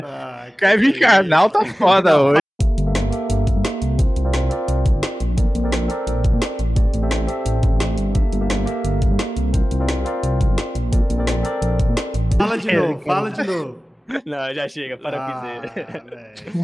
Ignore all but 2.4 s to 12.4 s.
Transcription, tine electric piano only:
2.59 A#3 G4 A4 E5
2.86 A#3 G4 A4 E5
3.11 A#3 G4 A4 E5
3.98 C4 F4 A#4 C5
4.25 C4 F4 A#4 D5
4.49 C4 F4 A#4 D5
5.37 C4 A4 A#4 D5
5.64 C4 A4 A#4 D5
5.88 C4 A4 A#4 D5
6.76 C4 G4 A4 D5
7.02 C4 G4 A4 E5
7.27 C4 G4 A4 E5
8.14 A#3 G4 A4 E5
8.41 A#3 G4 A4 E5
8.65 A#3 G4 A4 E5
9.53 C4 F4 A#4 C5
9.80 C4 F4 A#4 D5
10.05 C4 F4 A#4 D5
10.92 C4 A4 A#4 D5
11.18 C4 A4 A#4 D5
11.43 C4 A4 A#4 D5
12.30 C4 G4 A4 D5

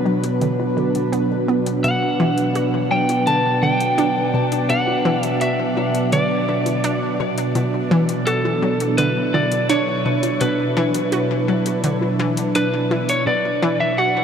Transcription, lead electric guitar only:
1.84 F#5
2.91 G5
3.27 A5
3.63 G5
4.70 F#5
5.25 E5
5.41 E5
6.13 D5
8.27 A4
8.98 B4
9.34 D5
9.70 C#5
10.41 B4
12.56 B4
13.10 C#5
13.27 D5
13.80 E5
13.98 F#5

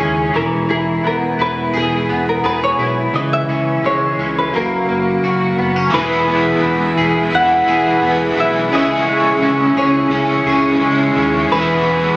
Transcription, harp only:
Already playing: A#4 C#5
0.36 A#4
0.70 G#4
1.07 A#4
1.41 B4
1.77 G#4
2.29 A#4
2.46 B4
2.64 C#5
3.15 D#5
3.33 E5
3.86 C#5
4.38 B4
4.56 A#4
5.94 B4
7.35 F#5
8.40 E5
8.75 D#5
9.78 C#5
11.52 B4

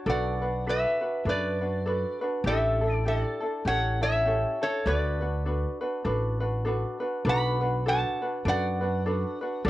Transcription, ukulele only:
0.06 D4 F#4 A4 B4
0.42 D4 F#4 B4
0.66 D4 F#4 A4 B4
1.01 D4 F#4 B4
1.26 D4 F#4 A4 B4
1.61 D4 F#4 B4
1.86 D4 F#4 A4 B4
2.21 D4 F#4 B4
2.46 D4 E4 G4 A4
2.81 D4 E4 A4
3.05 D4 E4 G4 A4
3.40 D4 E4 A4
3.66 C#4 E4 G4 A4
4.01 C#4 E4 A4
4.25 C#4 E4 G4 A4
4.61 C#4 E4 A4
4.86 D4 F#4 A4 B4
5.21 D4 F#4 B4
5.45 D4 F#4 A4 B4
5.81 D4 F#4 B4
6.05 D4 F#4 A4 B4
6.40 D4 F#4 B4
6.65 D4 F#4 A4 B4
7.00 D4 F#4 B4
7.25 D4 F#4 A4 B4
7.61 D4 F#4 B4
7.86 D4 F#4 A4 B4
8.22 D4 F#4 B4
8.45 D4 F#4 A4 B4
8.81 D4 F#4 B4
9.06 D4 F#4 A4 B4
9.41 D4 F#4 B4
9.65 D4 F#4 A4 D5

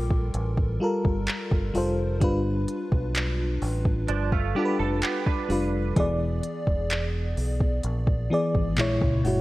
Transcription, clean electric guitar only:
4.09 F3 D4
4.32 A3 F4
4.56 B3 G4
4.79 A4
5.03 B3 G4
5.26 D4 B4

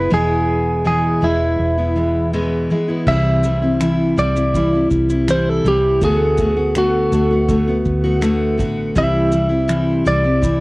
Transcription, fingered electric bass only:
0.12 E1
1.22 E1
1.59 E1
3.07 C2
4.18 C2
4.91 C2
5.64 C2
6.02 D2
7.12 D2
7.85 D2
8.59 A1
8.96 C2
10.06 C2

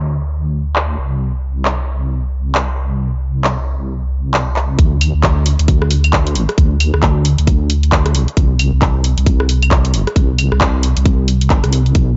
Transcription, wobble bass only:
Already playing: D2
0.98 C2
4.79 D2
5.14 D2
5.59 D2
6.35 A1
6.58 D2
6.94 D2
7.38 D2
8.15 C2
8.37 C2
8.73 C2
9.17 C2
9.94 G1
10.16 C2
10.52 C2
10.97 C2
11.50 G1
11.64 C2
11.95 B1

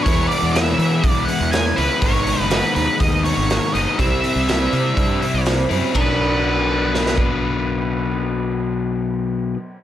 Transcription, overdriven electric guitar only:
0.05 E3 G#3 B3 E4
1.77 E3 G#3 B3 E4
2.01 G#2 D#3 G#3 B3 D#4
3.74 G#2 D#3 G#3 B3 D#4
3.98 C3 G3 C4 E4
5.69 C3 G3 C4 E4
5.93 B2 F#3 B3 D4

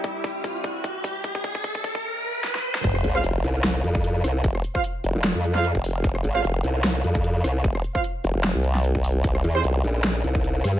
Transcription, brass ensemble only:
3.15 F4 C5 F5
4.75 F4 C5 F5
5.55 F4 C5 F5
6.35 F4 C5 F5
7.95 F4 C5 F5
9.55 C4 G4 C5

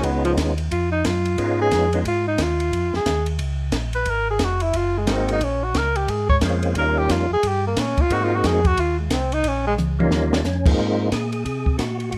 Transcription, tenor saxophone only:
0.04 B3
0.25 F3
0.72 F4
0.92 D#4
1.06 F4
1.61 G#4
2.08 F4
2.28 D#4
2.42 F4
2.96 G#4
3.95 B4
4.10 A#4
4.31 G#4
4.44 F#4
4.63 E4
4.76 F4
4.98 G#3
5.12 C4
5.33 D#4
5.44 C#4
5.64 F#4
5.77 A#4
5.96 G4
6.10 G#4
6.29 C#5
6.78 A#4
6.98 G4
7.11 F4
7.33 G#4
7.48 G4
7.67 A#3
7.80 C#4
8.01 F4
8.13 F#4
8.24 F4
8.35 F#4
8.46 G#4
8.67 F#4
8.80 F4
9.00 G#3
9.13 C4
9.34 D#4
9.48 C#4
9.67 G#3

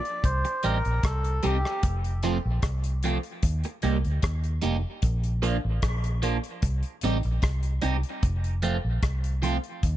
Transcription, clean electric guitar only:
0.45 muted clean electric guitar stroke
0.64 G3 C4 D#4 G4
1.43 G3 C4 D#4 G4
2.23 F3 A3 C4 F4
3.04 F3 A3 C4 F4
3.65 muted clean electric guitar stroke
3.83 G3 A#3 D#4 G4
4.62 G3 A#3 D#4 G4
5.42 F3 A#3 D4 F4
6.22 F3 A#3 D4 F4
7.04 G3 C4 D#4 G4
7.82 G3 C4 D#4 G4
8.63 F3 A3 C4 F4
9.42 F3 A3 C4 F4

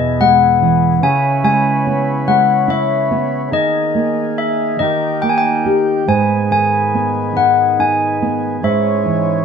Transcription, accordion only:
Already playing: E3 B3 G#4
1.02 C#4 B4
3.50 D#3 A#3 G#4
4.82 G4
6.08 D#3 B3 G#4
8.64 G#2 E3 C#4

